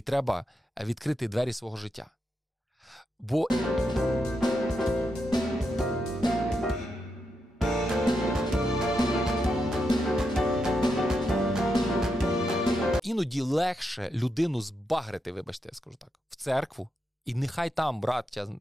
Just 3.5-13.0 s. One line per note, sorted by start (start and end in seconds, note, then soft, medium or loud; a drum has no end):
3.50 3.74 A#1 medium
3.50 3.94 D3 medium
3.50 6.67 A#3 medium
3.50 5.76 C4 medium
3.50 3.92 F4 medium
3.50 3.92 G4 medium
3.50 3.93 A4 medium
3.50 3.74 C5 medium
3.50 3.78 C5 medium
3.50 snare loud
3.50 closed hi-hat medium
3.63 3.88 A#3 medium
3.63 3.88 D4 medium
3.63 3.88 A4 medium
3.63 3.88 C5 medium
3.78 3.93 B1 medium
3.78 kick medium
3.78 closed hi-hat medium
3.88 snare soft
3.94 4.20 C2 loud
3.94 4.66 C3 medium
3.94 5.77 E3 medium
3.94 4.31 A#3 medium
3.94 4.02 D#4 medium
3.94 6.67 G4 medium
3.94 4.32 G4 medium
3.94 4.32 C5 medium
3.94 kick medium
3.94 closed hi-hat medium
4.01 4.34 E4 medium
4.24 4.42 A#1 medium
4.24 closed hi-hat medium
4.41 4.80 G1 medium
4.41 4.71 A#3 medium
4.41 4.71 E4 medium
4.41 4.71 G4 medium
4.41 4.72 C5 medium
4.41 snare loud
4.41 closed hi-hat medium
4.70 kick medium
4.70 closed hi-hat medium
4.77 5.03 A#3 medium
4.77 5.04 E4 medium
4.77 5.04 G4 medium
4.77 5.04 C5 medium
4.77 snare soft
4.86 5.26 A#1 medium
4.86 kick medium
4.86 closed hi-hat medium
5.15 5.32 C5 medium
5.15 closed hi-hat medium
5.32 5.57 D#1 medium
5.32 5.60 E5 medium
5.32 snare loud
5.32 closed hi-hat medium
5.61 5.76 E1 medium
5.61 6.06 C5 medium
5.61 kick medium
5.61 closed hi-hat medium
5.77 6.03 F1 medium
5.77 6.69 F3 medium
5.77 6.15 A#3 medium
5.77 6.69 D#4 medium
5.77 6.15 F4 medium
5.77 6.15 G4 medium
5.77 6.16 D#5 medium
5.77 kick medium
5.77 closed hi-hat medium
6.06 6.22 G1 medium
6.06 closed hi-hat medium
6.23 6.64 A#1 medium
6.23 6.55 A#3 medium
6.23 6.55 F4 medium
6.23 6.55 G4 medium
6.23 6.55 F5 medium
6.23 snare loud
6.23 closed hi-hat medium
6.52 kick medium
6.52 closed hi-hat medium
6.62 6.71 A#3 medium
6.62 6.71 F4 medium
6.62 6.71 G4 medium
6.62 6.71 D#5 medium
6.69 kick medium
6.69 crash medium
7.61 7.86 A#1 loud
7.61 8.32 A#2 medium
7.61 9.43 F3 medium
7.61 7.82 A#3 medium
7.61 9.43 A#3 medium
7.61 7.82 D4 medium
7.61 9.43 D4 medium
7.61 7.82 F4 medium
7.61 7.82 A4 medium
7.61 9.43 A4 medium
7.61 7.83 D5 medium
7.61 kick medium
7.61 crash medium
7.89 8.05 D2 loud
7.89 8.09 A#3 medium
7.89 8.10 D4 medium
7.89 8.10 F4 medium
7.89 8.53 F4 medium
7.89 8.10 A4 medium
7.89 8.53 A4 medium
7.89 8.50 C5 loud
7.89 8.10 C5 medium
7.89 clap medium
7.89 ride medium
8.07 8.32 A#1 loud
8.07 snare loud
8.07 ride medium
8.21 8.46 A#3 medium
8.21 8.46 D4 medium
8.21 8.46 F4 medium
8.21 8.46 A4 medium
8.21 8.47 D5 medium
8.35 8.50 A1 medium
8.35 kick medium
8.35 clap loud
8.35 ride medium
8.45 snare soft
8.52 8.80 C2 loud
8.52 8.73 A#3 medium
8.52 8.73 D4 medium
8.52 8.74 F4 medium
8.52 9.41 F4 medium
8.52 8.74 A4 medium
8.52 9.41 A4 medium
8.52 8.74 D5 medium
8.52 9.45 D5 loud
8.52 kick loud
8.52 ride medium
8.80 8.96 A#1 loud
8.80 9.01 A#3 medium
8.80 9.01 D4 medium
8.80 9.01 F4 medium
8.80 9.02 A4 medium
8.80 9.02 F5 medium
8.80 clap medium
8.80 ride medium
8.99 9.23 C2 medium
8.99 snare loud
8.99 ride medium
9.12 9.37 A#3 medium
9.12 9.37 D4 medium
9.12 9.38 F4 medium
9.12 9.38 A4 medium
9.12 9.38 F5 loud
9.27 9.42 C#2 loud
9.27 kick loud
9.27 clap loud
9.27 ride medium
9.36 snare soft
9.44 9.69 D2 loud
9.44 13.00 D3 medium
9.44 10.15 D3 medium
9.44 11.26 A3 medium
9.44 11.25 C4 medium
9.44 9.65 C4 medium
9.44 9.73 C4 medium
9.44 9.65 D4 medium
9.44 11.26 F#4 medium
9.44 9.73 F#4 medium
9.44 9.66 F#4 medium
9.44 9.73 A4 loud
9.44 9.66 A4 medium
9.44 9.66 D5 medium
9.44 kick loud
9.44 ride medium
9.72 9.88 D#2 medium
9.72 9.93 C4 medium
9.72 10.61 C4 medium
9.72 9.93 D4 medium
9.72 9.93 F#4 medium
9.72 10.61 F#4 medium
9.72 9.93 A4 medium
9.72 10.33 A4 medium
9.72 9.93 D5 medium
9.72 clap medium
9.72 ride medium
9.89 10.37 D2 medium
9.89 snare loud
9.89 ride medium
10.04 10.29 C4 medium
10.04 10.29 D4 medium
10.04 10.29 F#4 medium
10.04 10.29 A4 medium
10.04 10.30 C5 medium
10.18 kick medium
10.18 clap loud
10.18 ride medium
10.28 snare soft
10.35 10.61 C2 medium
10.35 10.56 C4 medium
10.35 10.57 D4 medium
10.35 10.57 F#4 medium
10.35 10.57 A4 medium
10.35 10.57 D5 loud
10.35 kick loud
10.35 ride medium
10.64 10.80 A#1 loud
10.64 10.84 C4 medium
10.64 10.84 D4 medium
10.64 10.85 F#4 medium
10.64 10.85 A4 medium
10.64 10.82 D5 medium
10.64 10.81 A5 medium
10.64 clap medium
10.64 ride medium
10.83 11.06 F1 loud
10.83 10.96 D5 medium
10.83 snare loud
10.83 ride medium
10.96 11.21 C4 medium
10.96 11.21 D4 medium
10.96 11.21 F#4 medium
10.96 11.21 A4 medium
10.96 11.21 D5 loud
11.10 11.25 F#1 loud
11.10 kick loud
11.10 clap loud
11.10 ride medium
11.20 snare soft
11.29 11.52 G1 loud
11.29 11.99 G2 medium
11.29 13.00 G3 medium
11.29 13.00 A#3 medium
11.29 11.49 A#3 medium
11.29 11.49 D4 medium
11.29 11.49 F4 medium
11.29 13.00 F4 medium
11.29 11.49 G4 medium
11.29 11.49 D5 loud
11.29 kick loud
11.29 ride medium
11.56 11.71 A1 loud
11.56 11.76 A#3 medium
11.56 12.44 D4 medium
11.56 11.76 D4 medium
11.56 12.20 F4 medium
11.56 11.77 F4 medium
11.56 11.77 G4 medium
11.56 12.15 A#4 medium
11.56 11.77 F5 medium
11.56 clap medium
11.56 ride medium
11.74 12.13 A#1 loud
11.74 snare loud
11.74 ride medium
11.88 12.12 A#3 medium
11.88 12.13 D4 medium
11.88 12.13 F4 medium
11.88 12.13 G4 medium
11.88 12.13 D5 medium
12.03 kick medium
12.03 clap loud
12.03 ride medium
12.20 12.59 F2 medium
12.20 12.40 A#3 medium
12.20 12.41 D4 medium
12.20 13.00 F4 medium
12.20 12.41 F4 medium
12.20 12.41 G4 medium
12.20 13.00 A#4 medium
12.20 12.94 D5 loud
12.20 12.41 D5 medium
12.20 kick loud
12.20 ride medium
12.49 12.68 A#3 medium
12.49 12.68 D4 medium
12.49 12.68 F4 medium
12.49 12.68 G4 medium
12.49 12.69 D5 medium
12.49 clap medium
12.49 ride medium
12.66 12.90 D#1 medium
12.66 snare loud
12.66 ride medium
12.80 13.00 A#3 medium
12.80 13.00 D4 medium
12.80 13.00 F4 medium
12.80 13.00 G4 medium
12.80 13.00 C5 loud
12.94 13.00 E1 medium
12.94 kick loud
12.94 clap loud
12.94 ride medium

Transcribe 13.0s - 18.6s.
іноді легше людину збагрити, вибачте, я скажу так, в церкву, і нехай там браття,